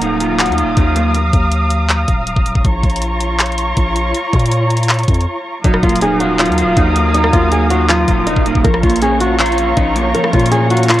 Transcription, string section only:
0.00 2.62 F#3 medium
0.00 2.61 F5 medium
0.00 2.61 A#5 medium
0.00 2.61 D#6 medium
2.65 5.62 F4 medium
2.65 5.62 C#5 medium
2.65 5.62 A#5 medium
2.65 5.62 C#6 medium
5.65 8.62 F#3 medium
5.65 8.62 F5 medium
5.65 8.62 A#5 medium
5.65 8.62 D#6 medium
8.64 11.00 F4 medium
8.64 11.00 C#5 medium
8.64 11.00 A#5 medium
8.64 11.00 C#6 medium

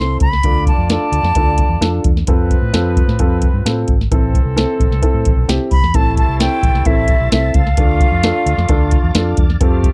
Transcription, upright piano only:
0.00 0.24 C4 medium
0.00 0.24 E4 medium
0.00 0.24 A4 medium
0.44 0.70 D4 medium
0.44 0.70 F4 medium
0.44 0.70 A4 medium
0.90 1.15 D4 medium
0.90 1.16 F4 medium
0.90 1.16 A4 medium
1.36 1.61 D4 medium
1.36 1.62 F4 medium
1.36 1.62 A4 medium
1.81 2.07 D4 medium
1.81 2.07 F4 medium
1.81 2.07 A4 medium
2.28 2.53 C4 medium
2.28 2.53 F4 medium
2.28 2.54 A4 medium
2.73 2.99 C4 medium
2.73 2.99 F4 medium
2.73 2.99 A4 medium
3.20 3.45 C4 medium
3.20 3.45 F4 medium
3.20 3.45 A4 medium
3.66 3.91 C4 medium
3.66 3.91 F4 medium
3.66 3.91 A4 medium
4.12 4.37 C4 medium
4.12 4.37 E4 medium
4.12 4.37 A4 medium
4.57 4.82 C4 medium
4.57 4.82 E4 medium
4.57 4.82 A4 loud
5.02 5.28 C4 medium
5.02 5.28 E4 medium
5.02 5.28 A4 medium
5.48 5.74 C4 medium
5.48 5.74 E4 medium
5.48 5.74 G4 medium
5.95 6.20 C4 medium
5.95 6.20 E4 medium
5.95 6.20 A4 medium
6.40 6.66 C4 medium
6.40 6.66 E4 medium
6.40 6.66 A4 medium
6.86 7.12 C4 medium
6.86 7.12 E4 medium
6.86 7.12 A4 medium
7.32 7.58 C4 medium
7.32 7.58 E4 medium
7.32 7.58 A4 medium
7.78 8.03 D4 medium
7.78 8.03 F4 medium
7.78 8.03 A4 medium
8.24 8.49 D4 medium
8.24 8.49 F4 medium
8.24 8.49 A4 medium
8.69 8.95 D4 medium
8.69 8.95 F4 medium
8.69 8.95 A4 loud
9.15 9.41 D4 medium
9.15 9.41 F4 medium
9.15 9.41 A4 medium
9.61 9.86 C4 medium
9.61 9.87 F4 medium
9.61 9.87 A4 medium

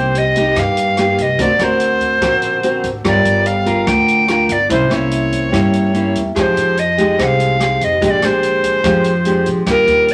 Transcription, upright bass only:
0.00 0.52 C2 medium
0.56 1.14 G2 medium
1.18 1.37 C2 medium
1.39 1.58 D2 loud
1.59 2.17 D2 medium
2.21 2.79 A#1 medium
2.84 3.03 G#1 medium
3.05 3.24 G1 loud
3.25 3.83 G1 medium
3.87 4.45 D2 loud
4.49 4.68 G1 medium
4.70 4.89 C2 loud
4.90 5.48 C2 medium
5.53 6.11 G2 loud
6.15 6.34 E2 medium
6.36 6.55 F2 medium
6.56 7.14 F2 medium
7.19 7.77 C2 medium
7.81 8.00 F2 medium
8.02 8.21 A#1 medium
8.22 8.80 A#1 medium
8.84 9.42 F2 medium
9.46 9.65 A#1 medium
9.67 9.86 D#2 loud
9.87 10.14 D#2 medium

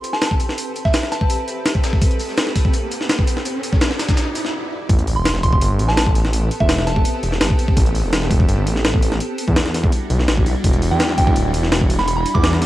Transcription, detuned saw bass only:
4.89 5.15 A1 loud
5.17 5.60 E1 medium
5.61 5.80 G1 loud
5.79 6.49 A1 medium
6.60 7.04 E1 medium
7.23 7.39 E1 medium
7.41 7.49 G1 medium
7.77 8.02 A1 loud
8.04 8.47 E1 medium
8.49 8.68 G1 loud
8.67 9.19 A1 medium
9.48 9.91 E2 medium
10.10 10.26 B1 medium
10.28 10.47 A1 medium
10.46 10.54 B1 medium
10.64 10.90 E1 loud
10.91 11.35 E2 medium
11.36 11.55 D1 loud
11.54 12.24 E1 medium
12.35 12.66 E2 medium

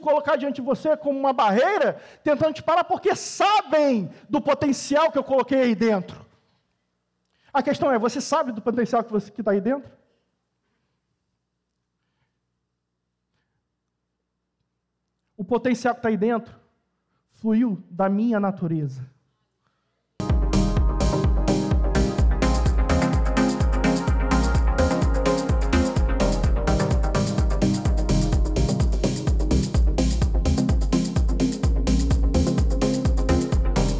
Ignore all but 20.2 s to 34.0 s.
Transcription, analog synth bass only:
20.53 20.94 F1 medium
21.00 21.08 A#1 loud
21.95 22.03 A#1 medium
22.19 22.34 A#1 loud
22.42 22.83 A#1 medium
22.89 22.97 D#2 loud
24.31 24.72 A#1 medium
24.78 24.86 D#2 loud
25.73 25.81 D#2 medium
25.96 26.12 F1 loud
26.20 26.61 F1 medium
26.68 26.75 A#1 loud
28.09 28.50 F1 medium
28.56 28.64 A#1 loud
29.51 29.59 C2 medium
29.74 29.90 A#1 loud
29.98 30.39 A#1 medium
30.45 30.53 D#2 loud
31.87 32.28 A#1 medium
32.34 32.42 D#2 loud
33.29 33.37 D#2 medium
33.52 33.68 F1 loud
33.76 33.99 F1 medium

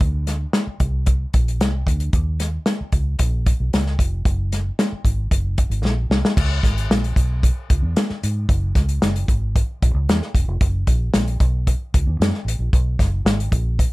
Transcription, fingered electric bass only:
0.01 0.45 D2 loud
0.67 muted fingered electric bass stroke soft
0.80 1.24 C2 medium
1.34 1.61 A#1 medium
1.61 1.83 C2 medium
1.86 2.09 D2 medium
2.13 2.57 D#2 medium
2.81 muted fingered electric bass stroke soft
2.93 3.15 C#2 medium
3.19 3.52 A#1 medium
3.60 3.71 B1 medium
3.74 3.95 C#2 medium
3.99 4.21 F1 medium
4.26 4.69 F#1 loud
4.92 muted fingered electric bass stroke soft
5.05 5.27 G#1 medium
5.32 5.64 F#1 medium
5.70 5.81 G#1 medium
5.83 6.06 A#1 medium
6.10 6.21 C2 medium
6.37 6.59 C#2 loud
6.63 6.85 G#1 medium
6.90 7.12 A#1 medium
7.16 7.49 B1 medium
7.70 7.81 C#2 medium
7.82 7.94 E2 medium
8.11 muted fingered electric bass stroke soft
8.24 8.45 G#2 medium
8.49 8.71 F#1 loud
8.76 8.98 C#2 medium
9.03 9.25 F#1 loud
9.28 9.61 G#1 medium
9.82 9.93 A#1 medium
9.94 10.06 C#2 loud
10.09 10.19 E2 loud
10.35 10.46 E1 medium
10.48 10.59 F1 medium
10.61 10.83 F#1 loud
10.87 11.09 A#1 medium
11.14 11.36 A#1 loud
11.41 11.73 B1 medium
11.94 12.05 C#2 medium
12.06 12.17 D#2 medium
12.20 12.31 F#2 medium
12.45 12.56 A1 medium
12.59 12.70 A#1 medium
12.73 12.95 B1 loud
12.99 13.21 F#1 medium
13.25 13.47 G#1 medium
13.52 13.84 A#1 medium

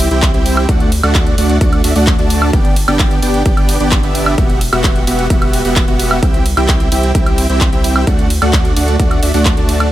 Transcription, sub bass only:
0.11 0.32 C2 loud
0.34 0.67 C2 loud
0.69 1.01 D2 medium
1.03 1.36 D2 loud
1.38 1.59 D2 loud
1.61 1.82 D2 loud
1.84 1.93 D2 loud
1.96 2.17 D2 medium
2.19 2.51 D2 loud
2.53 2.86 G1 loud
2.88 3.20 G1 medium
3.23 3.43 G1 loud
3.46 3.78 G1 loud
3.80 4.01 G1 medium
4.03 4.36 G1 loud
4.38 4.70 E1 medium
4.73 5.05 E1 loud
5.07 5.28 E1 loud
5.30 5.63 E1 loud
5.65 5.86 E1 loud
5.88 6.20 E1 loud
6.23 6.55 C2 medium
6.57 6.90 C2 loud
6.92 7.13 C2 medium
7.15 7.47 C2 loud
7.50 7.70 C2 medium
7.73 8.05 C2 loud
8.07 8.40 D2 loud
8.42 8.74 D2 medium
8.77 8.97 D2 loud
9.00 9.20 D2 loud
9.23 9.32 D2 loud
9.34 9.55 D2 loud
9.57 9.90 D2 loud

